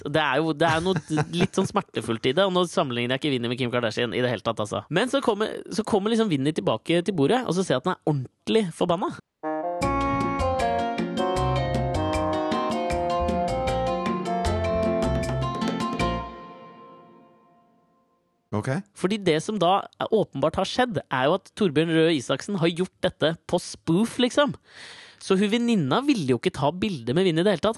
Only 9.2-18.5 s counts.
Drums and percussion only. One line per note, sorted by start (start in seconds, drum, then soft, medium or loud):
9.82 high bongo medium
9.82 high conga soft
9.82 claves medium
9.82 maracas medium
10.01 high conga soft
10.01 maracas soft
10.21 high bongo soft
10.21 high conga medium
10.21 maracas soft
10.40 high conga soft
10.40 maracas medium
10.59 high bongo medium
10.59 high conga soft
10.59 claves medium
10.59 maracas medium
10.79 high conga soft
10.79 maracas soft
10.98 high bongo medium
10.98 low bongo medium
10.98 high conga medium
10.98 claves medium
10.98 maracas soft
11.17 high conga medium
11.17 maracas medium
11.37 high bongo medium
11.37 high conga soft
11.37 maracas medium
11.55 high bongo soft
11.55 high conga soft
11.55 claves medium
11.55 maracas soft
11.74 high bongo medium
11.74 high conga medium
11.74 maracas soft
11.93 high bongo soft
11.93 high conga soft
11.93 maracas medium
12.13 high bongo medium
12.13 high conga soft
12.13 claves medium
12.13 maracas medium
12.32 high conga soft
12.32 maracas soft
12.51 high bongo medium
12.51 low bongo medium
12.51 high conga medium
12.51 maracas soft
12.70 high bongo soft
12.70 high conga medium
12.70 maracas medium
12.90 high bongo medium
12.90 high conga soft
12.90 claves medium
12.90 maracas medium
13.09 high conga soft
13.09 maracas soft
13.28 high bongo medium
13.28 high conga medium
13.28 maracas soft
13.48 high conga soft
13.48 maracas medium
13.68 high bongo medium
13.68 high conga soft
13.68 claves medium
13.68 maracas medium
13.87 high conga soft
13.87 maracas soft
14.06 high bongo medium
14.06 low bongo medium
14.06 high conga medium
14.06 claves medium
14.06 maracas soft
14.26 maracas medium
14.45 high bongo medium
14.45 high conga soft
14.45 maracas medium
14.64 high bongo soft
14.64 high conga soft
14.64 claves medium
14.64 maracas soft
14.83 high bongo medium
14.83 high conga medium
14.83 maracas soft
15.02 high bongo loud
15.02 maracas medium
15.15 high bongo medium
15.22 high conga soft
15.22 claves medium
15.22 maracas medium
15.29 high bongo medium
15.41 low bongo medium
15.41 high conga soft
15.41 maracas soft
15.55 low bongo medium
15.62 high conga medium
15.62 maracas soft
15.68 low bongo medium
15.80 low bongo medium
15.80 high conga medium
15.80 maracas medium
15.93 low bongo medium
15.99 low bongo medium
15.99 low conga loud
15.99 claves medium
15.99 maracas medium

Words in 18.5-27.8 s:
Okay. Fordi det som da åpenbart har skjedd, er jo at Torbjørn Røe Isaksen har gjort dette på spoof, liksom. Så hun venninna ville jo ikke ta bilde med Vinni i det hele tatt.